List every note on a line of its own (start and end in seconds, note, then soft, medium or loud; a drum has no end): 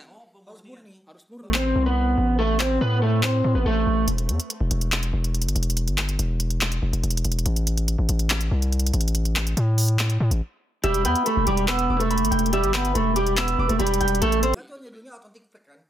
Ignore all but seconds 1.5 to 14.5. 1.50 1.74 A1 loud
1.50 clap loud
1.54 1.84 C4 medium
1.54 1.84 C5 loud
1.75 2.16 C2 loud
1.86 2.36 B3 medium
1.86 2.36 B4 medium
2.18 2.78 A1 loud
2.39 2.57 A3 medium
2.39 2.56 A4 loud
2.60 2.78 C4 medium
2.60 2.78 C5 medium
2.60 clap loud
2.81 3.42 A2 loud
2.81 2.99 B3 medium
2.81 2.99 B4 medium
3.02 3.20 A3 medium
3.02 3.20 A4 medium
3.23 3.53 C4 medium
3.23 3.53 C5 medium
3.23 clap loud
3.44 3.54 A2 loud
3.55 3.65 A1 loud
3.55 3.64 B3 medium
3.55 3.64 B4 medium
3.65 3.86 A1 loud
3.65 4.06 A3 medium
3.65 4.05 A4 loud
3.87 4.07 A1 loud
4.08 4.30 E1 loud
4.08 closed hi-hat medium
4.18 closed hi-hat soft
4.29 4.39 E2 loud
4.29 closed hi-hat medium
4.40 closed hi-hat medium
4.50 closed hi-hat medium
4.60 4.70 E1 loud
4.71 5.12 E1 loud
4.71 closed hi-hat medium
4.81 closed hi-hat soft
4.92 clap loud
4.92 closed hi-hat medium
5.03 closed hi-hat medium
5.13 5.46 E1 loud
5.24 closed hi-hat soft
5.35 closed hi-hat soft
5.42 5.55 G1 loud
5.42 closed hi-hat medium
5.48 closed hi-hat medium
5.55 5.89 E1 loud
5.55 closed hi-hat medium
5.63 closed hi-hat medium
5.70 closed hi-hat medium
5.77 closed hi-hat medium
5.87 6.17 G1 loud
5.87 closed hi-hat soft
5.98 clap loud
5.98 closed hi-hat medium
6.09 closed hi-hat medium
6.19 6.80 E1 loud
6.19 closed hi-hat medium
6.40 closed hi-hat medium
6.50 closed hi-hat soft
6.61 clap loud
6.61 closed hi-hat medium
6.72 closed hi-hat medium
6.82 6.92 E1 loud
6.93 7.03 E1 loud
6.93 closed hi-hat soft
7.03 7.24 E1 loud
7.03 closed hi-hat soft
7.10 closed hi-hat medium
7.17 closed hi-hat medium
7.25 7.45 E1 loud
7.25 closed hi-hat medium
7.32 closed hi-hat medium
7.39 closed hi-hat medium
7.46 7.96 A1 loud
7.46 closed hi-hat medium
7.56 closed hi-hat soft
7.67 closed hi-hat medium
7.77 closed hi-hat medium
7.88 closed hi-hat medium
7.98 8.08 A1 loud
8.09 8.50 A1 loud
8.09 closed hi-hat medium
8.19 closed hi-hat soft
8.30 clap loud
8.30 closed hi-hat medium
8.41 closed hi-hat medium
8.51 8.92 C2 loud
8.62 closed hi-hat soft
8.72 closed hi-hat soft
8.79 closed hi-hat medium
8.87 closed hi-hat medium
8.93 9.54 A1 loud
8.93 closed hi-hat medium
9.01 closed hi-hat medium
9.08 closed hi-hat medium
9.15 closed hi-hat medium
9.25 closed hi-hat soft
9.36 clap loud
9.36 closed hi-hat medium
9.47 closed hi-hat medium
9.57 10.18 A2 loud
9.57 closed hi-hat medium
9.78 open hi-hat medium
9.88 closed hi-hat soft
9.99 clap loud
9.99 closed hi-hat medium
10.10 closed hi-hat medium
10.20 10.30 A2 loud
10.31 10.41 A1 loud
10.31 closed hi-hat soft
10.84 11.06 E1 loud
10.84 11.02 G3 medium
10.84 11.01 G4 loud
10.84 12.53 E5 medium
10.84 closed hi-hat medium
10.94 closed hi-hat soft
11.05 11.15 E2 loud
11.05 11.23 B3 medium
11.05 11.23 B4 medium
11.05 12.31 G5 medium
11.05 closed hi-hat medium
11.15 closed hi-hat medium
11.26 11.44 A3 medium
11.26 11.44 A4 medium
11.26 12.10 B5 medium
11.26 closed hi-hat medium
11.37 11.47 E1 loud
11.47 11.88 E1 loud
11.47 11.65 G3 medium
11.47 11.65 G4 medium
11.47 11.90 D6 medium
11.47 closed hi-hat medium
11.57 closed hi-hat soft
11.68 11.98 B3 medium
11.68 11.98 B4 medium
11.68 12.82 E6 loud
11.68 clap loud
11.68 closed hi-hat medium
11.79 closed hi-hat medium
11.89 12.22 E1 loud
11.89 13.12 D6 medium
12.00 12.50 A3 medium
12.00 12.49 A4 medium
12.00 closed hi-hat soft
12.11 12.95 B5 medium
12.11 closed hi-hat soft
12.18 12.31 G1 loud
12.18 closed hi-hat medium
12.25 closed hi-hat medium
12.31 12.65 E1 loud
12.31 12.74 G5 medium
12.31 closed hi-hat medium
12.39 closed hi-hat medium
12.46 closed hi-hat medium
12.53 12.71 G3 medium
12.53 12.70 G4 loud
12.53 14.26 E5 medium
12.53 closed hi-hat medium
12.63 12.93 G1 loud
12.63 closed hi-hat soft
12.74 12.92 B3 medium
12.74 12.92 B4 medium
12.74 14.00 G5 medium
12.74 clap loud
12.74 closed hi-hat medium
12.85 closed hi-hat medium
12.95 13.56 E1 loud
12.95 13.13 A3 medium
12.95 13.13 A4 medium
12.95 13.79 B5 medium
12.95 closed hi-hat medium
13.16 13.34 G3 medium
13.16 13.34 G4 medium
13.16 13.59 D6 medium
13.16 closed hi-hat medium
13.27 closed hi-hat soft
13.37 13.67 B3 medium
13.37 13.67 B4 medium
13.37 14.51 E6 loud
13.37 clap loud
13.37 closed hi-hat medium
13.48 closed hi-hat medium
13.58 13.68 E1 loud
13.58 14.54 D6 medium
13.69 13.79 E1 loud
13.69 13.78 A3 medium
13.69 13.78 A4 medium
13.69 closed hi-hat soft
13.79 14.00 E1 loud
13.79 14.20 G3 medium
13.79 14.19 G4 medium
13.79 14.54 B5 medium
13.79 closed hi-hat soft
13.87 closed hi-hat medium
13.94 closed hi-hat medium
14.00 14.21 E1 loud
14.00 14.54 G5 medium
14.00 closed hi-hat medium
14.08 closed hi-hat medium
14.15 closed hi-hat medium
14.22 14.54 A1 loud
14.22 14.40 A3 medium
14.22 14.39 A4 loud
14.22 14.54 A4 medium
14.22 closed hi-hat medium
14.32 closed hi-hat soft
14.43 14.54 C4 medium
14.43 14.54 C5 medium
14.43 14.54 E5 medium
14.43 closed hi-hat medium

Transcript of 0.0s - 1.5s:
kemurnian. Oh, harus pemurnian. murni. Harus murni.